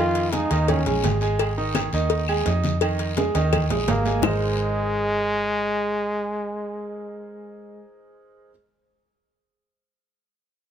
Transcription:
Already playing: fingered electric bass F2, grand piano D#3 D#4 D#5, trombone F4
0.15 cowbell, high conga, low agogo
0.32 grand piano G#3 G#4 G#5, trombone D#4, cowbell, high conga, low timbale, short guiro
0.50 fingered electric bass D#2, grand piano D#3 D#4 D#5, cowbell, low agogo, short guiro
0.68 trombone C#4, cowbell, high conga, low conga, low agogo, long guiro
0.86 fingered electric bass A#1, grand piano G#3 G#4 G#5, cowbell, high conga, low conga
1.04 fingered electric bass G#1, cowbell, high conga, low timbale, low agogo, short guiro
1.21 grand piano G#3 G#4 G#5, low agogo, short guiro
1.39 cowbell, high conga, low agogo, long guiro, claves
1.57 grand piano D#3 D#4 D#5, high conga
1.75 cowbell, high conga, low timbale, low agogo, short guiro, claves
1.93 fingered electric bass D#2, grand piano D#3 D#4 D#5, high conga, low agogo, short guiro
2.10 cowbell, long guiro
2.28 grand piano G#3 G#4 G#5, high conga, low agogo, claves
2.46 fingered electric bass F2, grand piano D#4 D#5 D#6, cowbell, low timbale, low agogo, short guiro
2.64 high conga, short guiro
2.81 grand piano D#3 D#4 D#5, cowbell, high conga, low agogo, long guiro, claves
2.99 cowbell, high conga, low agogo
3.17 grand piano G#3 G#4 G#5, cowbell, high conga, high timbale, short guiro
3.34 fingered electric bass D#2, grand piano D#3 D#4 D#5, cowbell, high timbale, low agogo, short guiro
3.53 cowbell, high conga, low conga, low agogo, long guiro, claves
3.70 fingered electric bass A#1, grand piano G#3 G#4 G#5, cowbell, high conga, low conga, low timbale
3.88 fingered electric bass G#1, trombone A#3, cowbell, high conga, low timbale, low agogo, short guiro
4.05 grand piano G#3 G#4 G#5, low timbale, low agogo, short guiro
4.22 fingered electric bass G#1, grand piano G#3 D#4 G#4 A#4 C5 D#5, trombone G#3, low bongo, low conga, low timbale, long guiro, claves

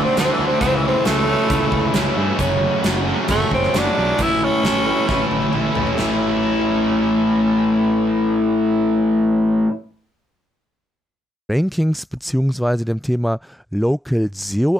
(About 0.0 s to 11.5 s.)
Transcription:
Already playing: distorted electric guitar D3 A3 D4 F#4
0.04 tenor saxophone C4
0.16 fingered electric bass D2, distorted electric guitar D3 A3 D4 F#4, tenor saxophone C4, snare, closed hi-hat
0.33 tenor saxophone E3
0.39 fingered electric bass D2, distorted electric guitar D3 A3 D4 F#4
0.46 tenor saxophone C4
0.60 fingered electric bass C#2, distorted electric guitar C#3 E3 A3 C#4 E4, tenor saxophone C4, kick, closed hi-hat
0.76 tenor saxophone E3
0.88 tenor saxophone C4
1.05 fingered electric bass C#2, distorted electric guitar C#3 E3 A3 C#4 E4, tenor saxophone A3, snare, closed hi-hat
1.27 distorted electric guitar C#3 E3 A3 C#4 E4
1.49 fingered electric bass C#2, distorted electric guitar C#3 E3 A3 C#4 E4, kick, closed hi-hat
1.72 fingered electric bass C#2, kick
1.93 fingered electric bass C#2, distorted electric guitar C#3 E3 A3 C#4 E4, snare, closed hi-hat
2.16 fingered electric bass G2, distorted electric guitar C#3 E3 A3 C#4 E4
2.38 fingered electric bass F#1, distorted electric guitar F#2 C#3 F#3 A3 C#4 F#4, kick, closed hi-hat
2.83 fingered electric bass F#1, distorted electric guitar F#2 C#3 F#3 A3 C#4 F#4, snare, closed hi-hat
3.05 distorted electric guitar F#2 C#3 F#3 A3 C#4 F#4
3.28 fingered electric bass F#1, distorted electric guitar F#2 C#3 F#3 A3 C#4 F#4, tenor saxophone A3, kick, closed hi-hat
3.51 fingered electric bass F#1, tenor saxophone C4, kick
3.63 snare
3.73 fingered electric bass F#1, distorted electric guitar F#2 C#3 F#3 A3 C#4 F#4, snare, closed hi-hat
3.78 tenor saxophone D4
3.96 fingered electric bass B1, distorted electric guitar F#2 C#3 F#3 A3 C#4 F#4
4.17 fingered electric bass A1, distorted electric guitar A2 E3 A3 C#4 E4, kick, closed hi-hat
4.22 tenor saxophone E4
4.44 tenor saxophone C#4
4.62 fingered electric bass A1, distorted electric guitar A2 E3 A3 C#4 E4, snare, closed hi-hat
4.86 distorted electric guitar A2 E3 A3 C#4 E4
5.07 fingered electric bass A1, distorted electric guitar A2 E3 A3 C#4 E4, kick, snare
5.31 fingered electric bass A1, high tom
5.42 high tom
5.52 fingered electric bass A1, distorted electric guitar A2 E3 A3 C#4 E4, mid tom
5.75 fingered electric bass A1, distorted electric guitar A2 E3 A3 C#4 E4, floor tom
5.87 floor tom
5.96 fingered electric bass A1, distorted electric guitar A2 E3 A3 C#4 E4, snare, splash

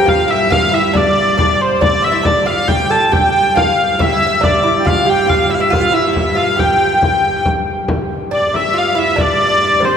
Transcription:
Already playing: viola da gamba G2, recorder G5
0.06 lute F4, hurdy-gurdy F5, recorder F5, frame drum
0.28 lute E4, recorder E5, hurdy-gurdy E5
0.50 lute F4, hurdy-gurdy F5, recorder F5, frame drum
0.72 lute E4, recorder E5, hurdy-gurdy E5
0.93 lute D4, recorder D5, hurdy-gurdy D5, frame drum
1.17 frame drum
1.37 lute D4, recorder D5, hurdy-gurdy D5, frame drum
1.61 recorder C5, hurdy-gurdy C5
1.81 lute D4, hurdy-gurdy D5, recorder D5, frame drum
2.02 lute E4, hurdy-gurdy E5, recorder E5, frame drum
2.08 lute E4
2.23 lute D4, hurdy-gurdy D5, recorder D5, frame drum
2.46 lute F4, hurdy-gurdy F5, recorder F5, frame drum
2.68 viola da gamba G2, lute G4, hurdy-gurdy G5, recorder G5, frame drum
2.90 lute A4, hurdy-gurdy A5
3.12 lute G4, recorder G5, hurdy-gurdy G5, frame drum
3.55 lute F4, recorder F5, hurdy-gurdy F5, frame drum
3.79 frame drum
3.99 lute E4, recorder E5, hurdy-gurdy E5, frame drum
4.06 recorder F5
4.12 lute E4, recorder E5
4.27 lute E4
4.41 lute D4, recorder D5, hurdy-gurdy D5, frame drum
4.63 lute E4
4.79 recorder G5
4.85 lute F4, hurdy-gurdy F5, recorder F5, frame drum
5.06 lute G4, hurdy-gurdy G5, frame drum
5.27 lute F4, hurdy-gurdy F5, recorder F5, frame drum
5.50 lute E4, hurdy-gurdy E5
5.54 hurdy-gurdy F5
5.60 lute E4, hurdy-gurdy E5
5.70 lute F4, hurdy-gurdy F5, recorder F5, frame drum
5.76 lute F4
5.81 lute F4
5.92 lute E4, hurdy-gurdy E5, recorder E5
6.13 lute E4, hurdy-gurdy E5, recorder E5, frame drum
6.35 lute F4, hurdy-gurdy F5, recorder F5, frame drum
6.57 lute G4, hurdy-gurdy G5, recorder G5, frame drum
7.02 frame drum
7.45 frame drum
7.88 viola da gamba G2, frame drum
8.31 lute D4, recorder D5, hurdy-gurdy D5
8.53 recorder E5, hurdy-gurdy E5, frame drum
8.74 lute F4, recorder F5
8.78 hurdy-gurdy F5
8.95 lute E4, recorder E5, hurdy-gurdy E5, frame drum
9.16 lute D4, recorder D5, frame drum
9.20 hurdy-gurdy D5
9.60 recorder D5
9.80 lute C4, recorder C5, frame drum
9.85 hurdy-gurdy C5

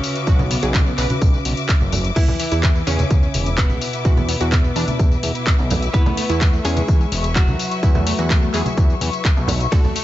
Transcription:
Already playing: clean electric guitar C#3 C#4, synth pluck F#4, string section F#4 B4 E5 D6
0.04 open hi-hat, tambourine
0.16 closed hi-hat, tambourine
0.27 analog synth bass B1, synth pluck F#4, kick, closed hi-hat, tambourine
0.39 synth pluck B3, tambourine, high conga, low conga
0.51 synth pluck B3, open hi-hat, tambourine
0.63 analog synth bass B1, synth pluck G#4, closed hi-hat, tambourine
0.74 synth pluck B3, kick, clap, closed hi-hat, tambourine, high conga
0.86 synth pluck B3, tambourine
0.98 analog synth bass B1, synth pluck B4, clap, open hi-hat, tambourine
1.10 closed hi-hat, tambourine, high conga
1.22 analog synth bass B1, kick, closed hi-hat, tambourine
1.34 tambourine
1.45 analog synth bass B1, open hi-hat, tambourine, high conga
1.57 closed hi-hat, tambourine
1.69 kick, clap, closed hi-hat, tambourine
1.80 analog synth bass F#1, tambourine, high conga
1.92 open hi-hat, tambourine, low conga
2.04 closed hi-hat, tambourine
2.16 analog synth bass E2, clean electric guitar E3 E4, synth pluck E4, string section E4 B4 E5, kick, closed hi-hat, tambourine, crash
2.28 synth pluck E3, tambourine, high conga, low conga
2.40 synth pluck E3, open hi-hat, tambourine
2.52 analog synth bass E2, synth pluck E4, closed hi-hat, tambourine
2.63 synth pluck E3, kick, clap, closed hi-hat, tambourine, high conga
2.75 synth pluck E3, tambourine
2.87 analog synth bass E2, clean electric guitar C#3 C#4, synth pluck C#4, open hi-hat, tambourine
2.99 closed hi-hat, tambourine, high conga
3.11 analog synth bass E2, kick, closed hi-hat, tambourine
3.23 tambourine
3.34 analog synth bass E1, open hi-hat, tambourine, high conga
3.46 closed hi-hat, tambourine
3.58 clean electric guitar B2 B3, kick, clap, closed hi-hat, tambourine
3.69 analog synth bass D2, tambourine, high conga
3.81 open hi-hat, tambourine
3.93 closed hi-hat, tambourine
4.05 analog synth bass E2, synth pluck F#4, kick, closed hi-hat, tambourine
4.17 synth pluck B3, tambourine, high conga, low conga
4.29 synth pluck B3, open hi-hat, tambourine
4.41 analog synth bass E2, synth pluck F#4, closed hi-hat, tambourine
4.52 synth pluck B3, kick, clap, closed hi-hat, tambourine, high conga
4.64 synth pluck B3, tambourine
4.76 analog synth bass E2, synth pluck D4, open hi-hat, tambourine
4.88 closed hi-hat, tambourine, high conga
4.99 analog synth bass E2, kick, closed hi-hat, tambourine
5.12 tambourine
5.23 analog synth bass E2, open hi-hat, tambourine, high conga
5.35 closed hi-hat, tambourine
5.47 kick, clap, closed hi-hat, tambourine
5.59 analog synth bass B1, tambourine, high conga
5.70 open hi-hat, tambourine, low conga
5.82 closed hi-hat, tambourine
5.94 analog synth bass E2, clean electric guitar B3 B4, synth pluck E4, string section C#6, kick, closed hi-hat, tambourine
6.06 synth pluck A3, tambourine, high conga, low conga
6.17 synth pluck A3, open hi-hat, tambourine
6.29 analog synth bass E2, synth pluck E4, closed hi-hat, tambourine
6.41 synth pluck A3, kick, clap, closed hi-hat, tambourine, high conga
6.53 synth pluck A3, tambourine
6.65 analog synth bass E2, clean electric guitar G#3 G#4, synth pluck C#4, open hi-hat, tambourine
6.77 closed hi-hat, tambourine, high conga
6.88 analog synth bass E2, kick, closed hi-hat, tambourine
7.00 tambourine
7.12 analog synth bass E1, open hi-hat, tambourine, high conga
7.24 closed hi-hat, tambourine
7.35 clean electric guitar F#3 F#4, kick, clap, closed hi-hat, tambourine
7.48 analog synth bass E2, tambourine, high conga
7.59 open hi-hat, tambourine
7.71 closed hi-hat, tambourine
7.83 analog synth bass E2, synth pluck E4, kick, closed hi-hat, tambourine
7.95 synth pluck A3, tambourine, high conga, low conga
8.07 synth pluck A3, open hi-hat, tambourine
8.19 analog synth bass E2, synth pluck F#4, closed hi-hat, tambourine
8.30 synth pluck A3, kick, clap, closed hi-hat, tambourine, high conga
8.42 synth pluck A3, tambourine
8.54 analog synth bass E2, synth pluck G#4, clap, open hi-hat, tambourine
8.66 closed hi-hat, tambourine, high conga
8.77 analog synth bass E2, kick, closed hi-hat, tambourine
8.90 tambourine
9.00 analog synth bass E2, open hi-hat, tambourine, high conga
9.13 closed hi-hat, tambourine
9.25 kick, clap, closed hi-hat, tambourine
9.37 analog synth bass B1, tambourine, high conga
9.48 open hi-hat, tambourine, low conga
9.61 closed hi-hat, tambourine
9.72 analog synth bass D2, clean electric guitar A3 A4, synth pluck F#4, string section F#4 D5, kick, closed hi-hat, ride, tambourine
9.83 synth pluck A3, tambourine, high conga, low conga
9.96 synth pluck A3, open hi-hat, tambourine

